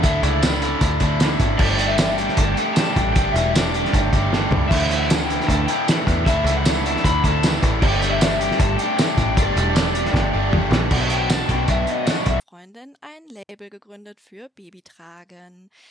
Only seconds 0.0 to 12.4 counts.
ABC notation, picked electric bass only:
X:1
M:4/4
L:1/8
Q:1/4=154
K:Glyd
V:1 name="Picked electric bass" clef=bass
D,, C,,3 D,, D,,2 ^G,,, | G,,,4 G,,, z2 A,,, | G,,, E,,,3 G,,, G,,,2 C,, | D,,4 D,, z2 E,, |
D,, C,,3 D,, D,,2 A,,, | G,,,4 G,,, z2 A,,, | G,,, E,,,3 G,,, G,,,2 _B,,, | B,,,3 B,,, B,,, z2 B,,, |]